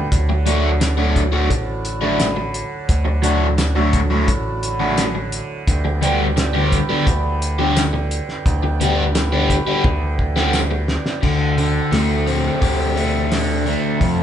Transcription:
Already playing: D2 A2 D3 D4
0.10 D2 F#3 A4 F#5, kick, closed hi-hat
0.25 D3, muted overdriven electric guitar stroke
0.46 F#3 A3 D4 F#4, closed hi-hat
0.80 muted overdriven electric guitar stroke, snare, closed hi-hat, tambourine
0.88 D2
0.97 F#3 A3 D4 F#4
1.16 kick, closed hi-hat
1.32 F#3 A3 D4 F#4
1.49 A1 A2, muted overdriven electric guitar stroke, kick, closed hi-hat
1.85 closed hi-hat
2.01 F#3 A3 D4 F#4
2.13 D3
2.20 snare, closed hi-hat, tambourine
2.36 muted overdriven electric guitar stroke
2.54 closed hi-hat
2.74 D3
2.89 D2, kick, closed hi-hat
3.05 muted overdriven electric guitar stroke
3.23 F#3 A3 D4 F#4, closed hi-hat
3.58 muted overdriven electric guitar stroke, snare, closed hi-hat, tambourine
3.76 F#3 A3 D4 F#4
3.93 kick, closed hi-hat
3.98 A2
4.10 F#3 A3 D4 F#4
4.28 A1, muted overdriven electric guitar stroke, kick, closed hi-hat
4.63 D3, closed hi-hat
4.80 F#3 A3 D4 F#4
4.97 snare, closed hi-hat, tambourine
5.15 muted overdriven electric guitar stroke
5.25 D3
5.32 closed hi-hat
5.66 D2 G3 B4 G5, kick, closed hi-hat
5.85 D2, muted overdriven electric guitar stroke
6.01 D3 G3 B3 G4, closed hi-hat
6.36 muted overdriven electric guitar stroke, snare, closed hi-hat, tambourine
6.50 A2
6.54 D3 G3 B3 G4
6.72 kick, closed hi-hat
6.89 D3 G3 B3 G4
7.07 D2, muted overdriven electric guitar stroke, kick, closed hi-hat
7.12 D3
7.42 closed hi-hat
7.59 D3 G3 B3 G4
7.73 D3, snare, closed hi-hat, tambourine
7.93 muted overdriven electric guitar stroke
8.11 closed hi-hat
8.29 snare
8.37 D2
8.46 D2, kick, closed hi-hat
8.63 muted overdriven electric guitar stroke
8.80 D3 G3 B3 G4, closed hi-hat
8.98 A2
9.15 muted overdriven electric guitar stroke, snare, closed hi-hat, tambourine
9.32 D3 G3 B3 G4
9.50 kick, closed hi-hat
9.60 D3
9.67 D3 G3 B3 G4
9.84 D2, muted overdriven electric guitar stroke, kick, high tom
10.19 D3, kick
10.36 D3 G3 B3 G4, snare
10.53 snare, tambourine
10.71 muted overdriven electric guitar stroke
10.84 D2
10.88 snare
11.06 snare
11.22 D2 D3 A3 D4 C5 G5, kick, crash
11.58 D3, open hi-hat
11.92 D2 A3, snare, open hi-hat
12.27 C4, open hi-hat
12.61 D2 G4, kick, open hi-hat
12.96 A3, open hi-hat
13.31 D3, snare, open hi-hat
13.66 A3, open hi-hat
14.00 F2 F4 F5, kick, open hi-hat

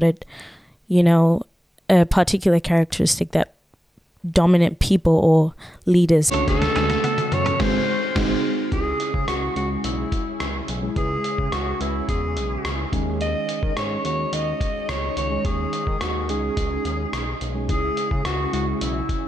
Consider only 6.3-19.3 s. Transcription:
Already playing: D3 A3 C#4 D4 F#4 A4 C#5
6.34 C#2 A3, closed hi-hat
6.48 D2 A4, kick, snare, closed hi-hat
6.62 muted clean electric guitar stroke, snare, closed hi-hat
6.76 D2 G#3, snare, closed hi-hat
6.90 A3, snare, closed hi-hat
7.04 B3, closed hi-hat, high tom
7.18 muted clean electric guitar stroke, closed hi-hat, high tom
7.32 F#2 C#5, closed hi-hat, high tom
7.46 C#4, closed hi-hat, mid tom
7.59 G#1 G#2 G#3 C4 D#4 F#4 G#4 C5, kick, snare, crash
8.15 G#1 G#3 C4 D#4 F#4 G#4, kick, snare, crash
8.72 C#2 C#3 G#3 C#4 E4 G#4, kick, closed hi-hat
9.00 closed hi-hat
9.14 C#3, kick
9.28 C#2 F#4, cross-stick, closed hi-hat
9.56 C#2 G#3 C#4 E4 F#4 G#4, closed hi-hat
9.84 B1 E4, closed hi-hat
10.12 kick, closed hi-hat
10.40 C#2, cross-stick, closed hi-hat
10.68 B1, closed hi-hat
10.82 G#3 C#4 E4 G#4
10.96 C#2 C#3 G#3 C#4 E4 G#4 B4, kick, closed hi-hat
11.24 closed hi-hat
11.38 C#3, kick
11.52 C#2 F#4, cross-stick, closed hi-hat
11.80 C#2 G#3 C#4 E4 B4, closed hi-hat
12.09 E2 G#4, kick, closed hi-hat
12.36 B1, closed hi-hat
12.65 C#2, cross-stick, closed hi-hat
12.92 D#2 D#3 G#3 C#4 D#4 G#4, kick, closed hi-hat
13.21 D#5, closed hi-hat
13.49 closed hi-hat
13.63 D#3, kick
13.77 G#2 C#5, cross-stick, closed hi-hat
14.04 D#2 G#3 C#4 D#4 F#4 C#5, closed hi-hat
14.32 D#2 D#5, closed hi-hat
14.61 kick, closed hi-hat
14.89 C#2 C#5, cross-stick, closed hi-hat
15.17 C#2 D#3 C#5, closed hi-hat
15.30 G#3 C#4 D#4 G#4
15.44 D#2 G#3 C#4 D#4 G#4, kick, closed hi-hat
15.73 closed hi-hat
15.87 D#3, kick
16.01 D#2 F#4, cross-stick, closed hi-hat
16.28 C#2 G#3 C#4 D#4 G#4, closed hi-hat
16.57 C#2, kick, closed hi-hat
16.85 D#2, closed hi-hat
17.13 B1, cross-stick, closed hi-hat
17.41 B1, closed hi-hat
17.54 G#3 C#4 D#4 G#4
17.68 C#2 C#3 G#3 C#4 E4 G#4, kick, closed hi-hat
17.97 closed hi-hat
18.11 C#3, kick
18.25 C#2 F#4, cross-stick, closed hi-hat
18.52 C#2 G#3 C#4 E4 F#4 G#4, closed hi-hat
18.81 B1 E4, closed hi-hat
19.09 kick, closed hi-hat

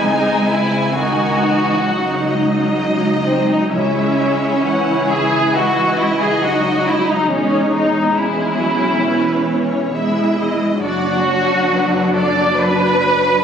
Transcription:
Already playing: G#3 G#5
0.01 C#2 C#3 C4 D#4
0.48 E4
0.93 D#3 D#4 F#4
1.40 E3
1.84 F#3 D#4 F#5
2.31 D#5
3.25 C4
3.49 D#4
3.72 C#2 C#3 G#3 C#4 E4 E5
4.64 E3 E4 F#5
5.08 G#4 E5
5.54 F#4 D#5
6.00 E4
6.22 G#4
6.43 F#3 D#4 F#4
6.87 E4
7.10 D#4
7.31 E1 E2 G#3 C#4 C#5
7.75 D#4
8.18 G#3 C#4 E4 G#4
8.61 F#3
9.05 E3 B4
9.50 C#5
9.94 G#3 E4 E5
10.39 D#5
10.81 F#1 F#2 F#3 D4 F#4 D5
11.26 C#5
11.70 B4
12.15 A4 D5
12.59 B4 D5
13.04 C#5

